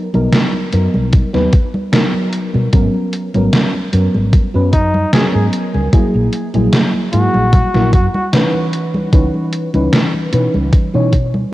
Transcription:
0.14 0.27 B1 medium
0.14 0.68 F#3 medium
0.14 0.68 B3 medium
0.14 0.69 D#4 medium
0.14 0.69 A#4 loud
0.14 closed hi-hat soft
0.14 high conga medium
0.33 snare loud
0.33 closed hi-hat medium
0.33 high conga soft
0.54 high conga soft
0.72 0.86 F#2 medium
0.72 1.29 F#3 medium
0.72 1.29 B3 medium
0.72 1.29 D#4 medium
0.72 1.29 A#4 medium
0.72 closed hi-hat medium
0.94 1.20 B1 medium
0.94 high conga medium
1.13 kick loud
1.13 closed hi-hat medium
1.13 high conga soft
1.33 1.47 D#2 medium
1.33 1.52 F#3 medium
1.33 1.52 B3 medium
1.33 1.53 D#4 medium
1.33 1.53 B4 loud
1.33 snare soft
1.33 high conga soft
1.53 kick loud
1.53 closed hi-hat medium
1.74 high conga medium
1.92 2.68 F#3 medium
1.92 2.69 B3 medium
1.92 2.69 D#4 medium
1.92 2.69 A#4 loud
1.92 snare loud
1.92 closed hi-hat medium
1.92 high conga soft
2.14 high conga soft
2.33 closed hi-hat medium
2.54 2.67 B2 medium
2.54 high conga medium
2.72 2.86 G#1 loud
2.72 3.29 F#3 medium
2.72 3.29 B3 medium
2.72 3.29 C#4 medium
2.72 3.30 A#4 medium
2.72 kick loud
2.72 closed hi-hat medium
2.72 high conga soft
2.94 high conga soft
3.13 closed hi-hat medium
3.34 3.47 G#1 medium
3.34 3.88 F#3 medium
3.34 3.89 B3 medium
3.34 3.89 C#4 medium
3.34 3.89 A#4 medium
3.34 closed hi-hat soft
3.34 high conga medium
3.53 snare loud
3.53 closed hi-hat medium
3.53 high conga soft
3.74 high conga soft
3.92 4.06 F#2 loud
3.92 4.49 F#3 medium
3.92 4.49 B3 medium
3.92 4.49 C#4 medium
3.92 4.50 A#4 medium
3.92 closed hi-hat medium
4.14 4.32 G#1 medium
4.14 high conga medium
4.33 kick loud
4.33 closed hi-hat medium
4.33 high conga soft
4.54 5.03 F#2 medium
4.54 4.73 F#3 medium
4.54 4.73 B3 medium
4.54 4.73 C#4 medium
4.54 4.73 B4 loud
4.54 high conga soft
4.73 5.09 D#4 loud
4.73 kick medium
4.73 closed hi-hat medium
4.94 high conga medium
5.13 5.88 F#3 medium
5.13 5.89 B3 medium
5.13 5.89 C#4 medium
5.13 5.27 G#4 medium
5.13 5.89 A#4 loud
5.13 snare loud
5.13 closed hi-hat medium
5.13 high conga soft
5.34 5.47 G#2 medium
5.34 5.46 G#4 medium
5.34 high conga soft
5.53 closed hi-hat medium
5.74 5.87 C#2 loud
5.74 high conga medium
5.92 6.49 F#3 medium
5.92 6.49 A#3 medium
5.92 6.49 E4 medium
5.92 6.50 G#4 medium
5.92 kick loud
5.92 closed hi-hat medium
5.92 high conga soft
6.14 6.27 A#1 medium
6.14 high conga soft
6.33 closed hi-hat medium
6.54 6.67 A#1 medium
6.54 7.08 F#3 medium
6.54 7.08 A#3 medium
6.54 7.09 E4 medium
6.54 7.09 G#4 loud
6.54 closed hi-hat soft
6.54 high conga medium
6.73 snare loud
6.73 closed hi-hat medium
6.73 high conga soft
6.94 high conga soft
7.13 7.26 G#2 loud
7.13 7.69 F#3 medium
7.13 7.69 A#3 medium
7.13 7.69 E4 medium
7.13 7.89 F#4 loud
7.13 7.70 G#4 medium
7.13 closed hi-hat medium
7.34 7.60 A#1 medium
7.34 high conga medium
7.53 kick loud
7.53 closed hi-hat medium
7.53 high conga soft
7.74 7.94 A#1 loud
7.74 7.93 F#3 medium
7.74 7.93 A#3 medium
7.74 7.93 E4 medium
7.74 7.93 A#4 loud
7.74 snare soft
7.74 high conga soft
7.93 8.06 F#2 loud
7.93 8.07 F#4 medium
7.93 kick loud
7.93 closed hi-hat medium
8.14 8.26 F#4 medium
8.14 high conga medium
8.33 9.08 E3 loud
8.33 9.09 C#4 medium
8.33 9.09 D#4 medium
8.33 9.09 B4 loud
8.33 snare loud
8.33 closed hi-hat medium
8.33 high conga soft
8.54 high conga soft
8.73 closed hi-hat medium
8.94 high conga medium
9.12 9.26 C#2 loud
9.12 9.69 E3 medium
9.12 9.69 C#4 medium
9.12 9.69 D#4 medium
9.12 9.70 B4 medium
9.12 kick loud
9.12 closed hi-hat medium
9.12 high conga soft
9.34 high conga soft
9.53 closed hi-hat medium
9.74 9.87 C#2 medium
9.74 10.28 E3 medium
9.74 10.29 C#4 medium
9.74 10.29 D#4 medium
9.74 10.29 B4 loud
9.74 closed hi-hat soft
9.74 high conga medium
9.93 snare loud
9.93 closed hi-hat medium
9.93 high conga soft
10.14 high conga soft
10.32 10.46 B2 loud
10.32 10.89 E3 medium
10.32 10.89 C#4 medium
10.32 10.89 D#4 medium
10.32 10.90 B4 medium
10.32 closed hi-hat medium
10.54 10.72 C#2 medium
10.54 high conga medium
10.73 muted fretless electric bass stroke soft
10.73 kick loud
10.73 closed hi-hat medium
10.73 high conga soft
10.94 11.43 B2 medium
10.94 11.12 E3 medium
10.94 11.13 C#4 medium
10.94 11.13 D#4 medium
10.94 11.13 C#5 loud
10.94 high conga soft
11.13 kick medium
11.13 closed hi-hat medium
11.34 high conga medium

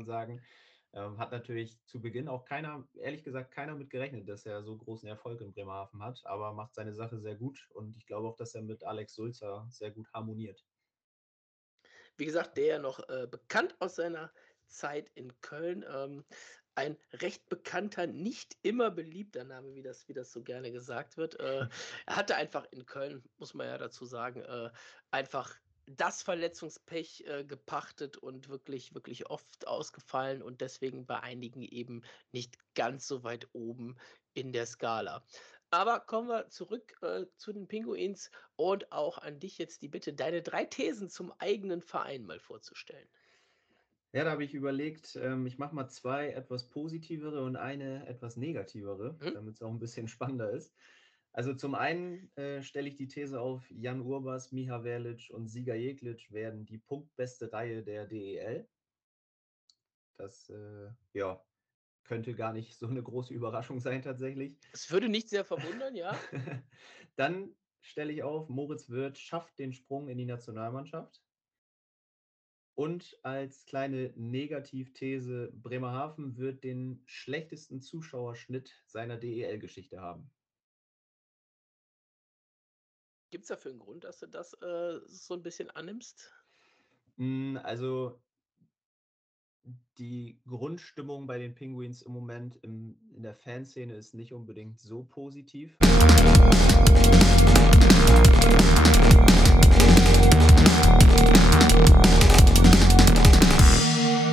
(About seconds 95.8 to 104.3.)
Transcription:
95.80 95.99 D#1 loud
95.80 103.55 D#3 medium
95.80 103.55 A#3 medium
95.80 103.55 A#4 medium
95.80 98.22 F5 medium
95.80 snare loud
95.80 closed hi-hat medium
96.00 96.16 D#2 loud
96.00 closed hi-hat medium
96.09 snare medium
96.18 96.34 D#1 loud
96.18 closed hi-hat medium
96.26 snare soft
96.35 96.68 D#1 loud
96.35 kick loud
96.35 closed hi-hat medium
96.52 snare loud
96.52 closed hi-hat medium
96.61 snare medium
96.69 97.54 F1 loud
96.69 kick medium
96.69 snare soft
96.69 closed hi-hat medium
96.87 kick loud
96.87 closed hi-hat medium
96.95 snare soft
97.04 closed hi-hat medium
97.13 snare soft
97.13 closed hi-hat soft
97.21 snare loud
97.21 closed hi-hat medium
97.30 snare medium
97.38 closed hi-hat medium
97.47 snare medium
97.56 98.06 F1 loud
97.56 snare loud
97.56 closed hi-hat medium
97.73 kick loud
97.73 closed hi-hat medium
97.81 snare soft
97.90 snare loud
97.90 closed hi-hat medium
97.99 snare soft
98.07 98.23 A#1 loud
98.07 snare medium
98.07 closed hi-hat medium
98.16 closed hi-hat medium
98.25 98.75 D#1 loud
98.25 103.55 F#5 medium
98.25 kick loud
98.25 closed hi-hat medium
98.33 snare soft
98.42 closed hi-hat medium
98.51 closed hi-hat soft
98.59 snare loud
98.59 closed hi-hat medium
98.76 98.92 D#2 medium
98.76 closed hi-hat medium
98.85 snare medium
98.94 99.10 D#1 medium
98.94 closed hi-hat medium
99.02 snare soft
99.11 99.44 D#1 loud
99.11 kick loud
99.11 closed hi-hat medium
99.28 snare loud
99.28 closed hi-hat medium
99.37 snare medium
99.45 100.30 F1 loud
99.45 kick medium
99.45 snare soft
99.45 closed hi-hat medium
99.63 kick loud
99.63 closed hi-hat medium
99.71 snare soft
99.80 snare loud
99.80 closed hi-hat medium
99.88 snare soft
99.97 snare loud
99.97 closed hi-hat loud
99.97 closed hi-hat medium
100.06 snare loud
100.06 closed hi-hat medium
100.14 snare soft
100.14 closed hi-hat medium
100.23 closed hi-hat medium
100.32 100.82 D#2 loud
100.32 closed hi-hat medium
100.40 snare medium
100.49 kick loud
100.49 closed hi-hat medium
100.57 snare soft
100.66 snare loud
100.66 closed hi-hat medium
100.66 open hi-hat medium
100.75 closed hi-hat soft
100.83 100.99 D#1 loud
100.83 closed hi-hat medium
101.01 101.51 D#1 loud
101.01 kick loud
101.01 closed hi-hat medium
101.09 snare soft
101.18 closed hi-hat medium
101.26 closed hi-hat soft
101.35 snare loud
101.35 closed hi-hat loud
101.35 closed hi-hat medium
101.52 101.68 D#2 loud
101.52 closed hi-hat medium
101.61 snare medium
101.69 101.85 D#1 loud
101.69 closed hi-hat medium
101.87 102.20 D#1 loud
101.87 kick loud
101.87 closed hi-hat medium
102.04 snare loud
102.04 closed hi-hat loud
102.04 closed hi-hat medium
102.13 snare medium
102.21 103.06 F1 loud
102.21 kick medium
102.21 snare loud
102.21 snare soft
102.21 closed hi-hat medium
102.30 snare medium
102.30 closed hi-hat medium
102.34 snare medium
102.34 closed hi-hat medium
102.38 kick loud
102.38 closed hi-hat loud
102.38 closed hi-hat medium
102.47 snare soft
102.47 closed hi-hat soft
102.56 closed hi-hat medium
102.64 snare soft
102.64 closed hi-hat soft
102.73 snare loud
102.73 closed hi-hat loud
102.73 closed hi-hat medium
102.82 snare medium
102.90 closed hi-hat medium
102.99 snare medium
103.07 103.59 D#1 loud
103.07 closed hi-hat loud
103.07 closed hi-hat medium
103.16 snare medium
103.16 closed hi-hat soft
103.25 kick loud
103.25 snare loud
103.25 closed hi-hat medium
103.33 snare soft
103.33 closed hi-hat soft
103.42 snare loud
103.42 closed hi-hat loud
103.42 closed hi-hat medium
103.51 snare loud
103.51 closed hi-hat medium
103.59 103.75 D#1 loud
103.59 kick loud
103.59 crash medium

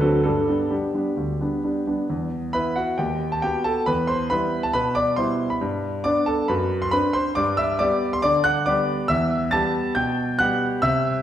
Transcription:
0.00 0.28 D2 medium
0.00 0.23 F#3 medium
0.00 0.23 C4 medium
0.00 0.23 D4 medium
0.00 0.23 F#4 medium
0.00 0.22 A4 medium
0.00 0.27 B4 medium
0.24 0.47 G2 medium
0.24 0.47 D4 medium
0.24 0.70 A4 medium
0.48 0.69 G3 soft
0.48 0.69 B3 medium
0.48 0.69 D4 soft
0.70 0.92 G3 soft
0.70 0.92 B3 soft
0.70 0.93 D4 soft
0.70 1.87 G4 medium
0.94 1.15 G3 soft
0.94 1.15 B3 soft
0.94 1.15 D4 soft
1.17 1.40 D2 medium
1.41 1.61 G3 soft
1.41 1.62 B3 soft
1.41 1.62 D4 soft
1.64 1.85 G3 soft
1.64 1.85 B3 soft
1.64 1.85 D4 soft
1.87 2.07 G3 soft
1.87 2.07 B3 soft
1.87 2.08 D4 soft
2.10 2.53 E2 medium
2.53 2.95 B3 medium
2.53 2.95 E4 medium
2.53 2.75 B4 medium
2.53 2.76 B5 loud
2.76 2.97 F#4 medium
2.76 2.98 F#5 medium
2.98 3.42 D#2 medium
2.98 3.30 G4 medium
2.98 3.31 G5 medium
3.32 3.43 A5 medium
3.42 3.83 B3 medium
3.42 3.84 F#4 medium
3.42 3.64 G4 medium
3.42 3.65 G5 medium
3.64 3.86 A4 medium
3.64 3.87 A5 loud
3.86 4.29 E2 medium
3.86 4.07 B4 medium
3.86 4.08 B5 loud
4.07 4.29 C5 medium
4.07 4.30 C6 loud
4.30 4.70 G3 medium
4.30 4.70 B3 medium
4.30 4.71 E4 medium
4.30 4.61 B4 medium
4.30 4.63 B5 loud
4.63 4.74 A5 medium
4.73 5.45 B2 medium
4.73 4.95 B4 medium
4.73 4.96 B5 loud
4.95 5.17 D5 medium
4.95 5.18 D6 loud
5.16 5.58 G3 medium
5.16 5.58 B3 medium
5.16 5.58 E4 medium
5.16 5.48 C5 medium
5.16 5.50 C6 medium
5.50 5.61 B5 medium
5.61 6.04 G2 medium
6.04 6.45 B3 medium
6.04 6.45 D4 medium
6.04 6.26 D5 medium
6.04 6.27 D6 loud
6.26 6.48 A4 medium
6.26 6.49 A5 medium
6.48 6.92 F#2 medium
6.48 6.80 B4 medium
6.48 6.82 B5 medium
6.82 6.93 C6 loud
6.91 7.32 C4 medium
6.91 7.32 D4 medium
6.91 7.13 B4 medium
6.91 7.14 B5 loud
7.13 7.35 C5 medium
7.13 7.36 C6 loud
7.35 7.79 G2 medium
7.35 7.57 D5 medium
7.35 7.58 D6 loud
7.57 7.79 E5 medium
7.57 7.79 E6 loud
7.79 8.20 G3 medium
7.79 8.20 B3 medium
7.79 8.20 G4 medium
7.79 8.10 D5 medium
7.79 8.12 D6 loud
8.13 8.24 C6 loud
8.22 8.92 D3 medium
8.22 8.44 D5 medium
8.22 8.45 D6 loud
8.44 8.65 F#5 medium
8.44 8.66 F#6 loud
8.66 9.05 G3 medium
8.66 9.05 B3 medium
8.66 9.06 G4 medium
8.66 9.06 D5 medium
8.66 9.09 D6 loud
9.08 9.51 E2 medium
9.08 9.50 E5 medium
9.08 9.52 E6 loud
9.51 9.92 G3 medium
9.51 9.92 B3 medium
9.51 9.92 G4 medium
9.51 9.93 A5 loud
9.51 9.95 A6 loud
9.95 10.66 B2 medium
9.95 10.37 G5 medium
9.95 10.39 G6 loud
10.39 10.79 G3 medium
10.39 10.79 B3 medium
10.39 10.79 G4 medium
10.39 10.80 F#5 medium
10.39 10.82 F#6 loud
10.82 11.22 C3 medium
10.82 11.22 E5 medium
10.82 11.22 E6 loud

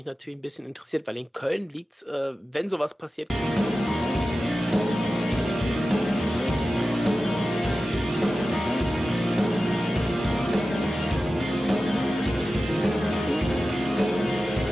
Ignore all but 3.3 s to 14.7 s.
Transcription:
3.30 3.68 D#2 medium
3.30 4.16 D#2 medium
3.30 4.30 A#2 medium
3.30 4.93 D#3 medium
3.30 3.57 G3 medium
3.30 5.04 A#3 medium
3.30 3.87 D#4 medium
3.30 11.08 D#4 medium
3.30 14.72 F4 medium
3.30 11.07 G4 medium
3.42 3.55 D#3 medium
3.57 3.82 C2 loud
3.57 4.45 G3 medium
3.57 snare loud
3.57 ride loud
3.68 6.17 D#2 medium
3.85 4.02 D#2 medium
3.85 4.74 D#4 medium
3.85 ride medium
3.85 low conga medium
4.00 4.13 C3 medium
4.00 high conga medium
4.15 4.45 D#2 medium
4.15 6.49 D#2 medium
4.15 kick loud
4.15 ride medium
4.15 low conga medium
4.31 6.79 A#2 medium
4.45 5.43 A#1 medium
4.45 5.33 G3 medium
4.45 ride medium
4.59 high conga medium
4.73 6.21 D#4 medium
4.73 snare loud
4.73 ride medium
4.93 5.53 D#3 medium
5.03 5.61 A#3 medium
5.03 ride medium
5.03 high conga medium
5.03 low conga medium
5.32 5.92 G3 medium
5.32 kick loud
5.32 ride medium
5.53 7.42 D#3 medium
5.61 7.37 A#3 medium
5.61 kick medium
5.61 ride medium
5.76 5.88 D#3 medium
5.91 6.15 C2 loud
5.91 6.79 G3 medium
5.91 snare loud
5.91 ride medium
6.06 snare soft
6.17 8.64 D#2 medium
6.17 6.36 D#2 loud
6.17 ride medium
6.17 low conga medium
6.22 7.08 D#4 medium
6.35 6.47 C3 loud
6.35 high conga medium
6.48 6.78 D#2 medium
6.48 8.82 D#2 medium
6.48 kick loud
6.48 ride medium
6.48 low conga medium
6.77 7.76 A#1 medium
6.77 9.25 A#2 medium
6.77 7.65 G3 medium
6.77 ride medium
6.93 high conga medium
7.06 8.53 D#4 medium
7.06 snare loud
7.06 ride medium
7.35 7.94 A#3 medium
7.35 ride medium
7.35 high conga medium
7.35 low conga medium
7.42 8.02 D#3 medium
7.64 8.23 G3 medium
7.64 kick loud
7.64 ride medium
7.93 9.39 A#3 medium
7.93 kick medium
7.93 ride medium
8.02 9.85 D#3 medium
8.08 8.20 D#3 medium
8.22 8.47 C2 loud
8.22 9.10 G3 medium
8.22 snare loud
8.22 ride medium
8.51 8.67 D#2 loud
8.51 9.39 D#4 medium
8.51 ride medium
8.51 low conga medium
8.64 11.08 D#2 medium
8.64 8.78 C3 medium
8.64 high conga medium
8.80 9.10 D#2 medium
8.80 11.11 D#2 medium
8.80 kick loud
8.80 ride medium
9.09 10.07 A#1 medium
9.09 9.95 G3 medium
9.09 ride medium
9.09 low conga medium
9.24 11.71 A#2 medium
9.24 high conga medium
9.38 10.82 D#4 medium
9.38 snare loud
9.38 ride medium
9.67 10.24 A#3 medium
9.67 ride medium
9.67 high conga medium
9.67 low conga medium
9.85 10.49 D#3 medium
9.96 10.52 G3 medium
9.96 kick loud
9.96 ride medium
10.24 10.51 C2 medium
10.24 11.12 A#3 medium
10.24 kick medium
10.24 ride medium
10.40 high conga medium
10.49 12.29 D#3 medium
10.53 10.80 C#2 medium
10.53 11.11 G3 medium
10.53 snare loud
10.53 ride medium
10.53 high conga medium
10.68 high conga medium
10.82 11.09 D#2 medium
10.82 11.14 D#4 medium
10.82 ride medium
10.82 low conga medium
10.97 low conga medium
11.09 13.54 D#2 medium
11.09 11.41 D#2 medium
11.09 12.55 F2 medium
11.09 14.72 D#4 medium
11.09 14.72 G#4 medium
11.09 kick loud
11.09 ride medium
11.09 low conga medium
11.40 12.38 C2 medium
11.40 12.26 G#3 medium
11.40 ride medium
11.55 high conga medium
11.69 14.15 A#2 medium
11.69 13.12 D#4 medium
11.69 snare loud
11.69 ride medium
11.97 12.55 C4 medium
11.97 ride medium
11.97 high conga medium
11.97 low conga medium
12.25 12.83 G#3 medium
12.25 kick loud
12.25 ride medium
12.29 12.94 D#3 medium
12.54 14.27 C4 medium
12.54 kick medium
12.54 ride medium
12.69 12.82 D#3 medium
12.84 13.09 D#2 loud
12.84 13.69 G#3 medium
12.84 snare loud
12.84 ride medium
12.94 14.72 D#3 medium
13.13 13.29 D#2 medium
13.13 13.98 D#4 medium
13.13 ride medium
13.13 low conga medium
13.27 13.40 D#3 loud
13.27 high conga medium
13.41 13.72 D#2 medium
13.41 14.72 F2 medium
13.41 kick loud
13.41 ride medium
13.41 low conga medium
13.55 14.72 D#2 medium
13.69 14.68 C2 medium
13.69 14.56 G#3 medium
13.69 ride medium
13.85 high conga medium
13.98 14.72 D#4 medium
13.98 snare loud
13.98 ride loud
14.16 14.72 A#2 medium
14.28 14.72 C4 medium
14.28 ride medium
14.28 high conga medium
14.28 low conga medium
14.56 14.72 G#3 medium
14.56 kick loud
14.56 ride medium

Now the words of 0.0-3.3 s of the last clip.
natürlich ein bisschen interessiert, weil in Köln liegt's, äh, wenn sowas passiert,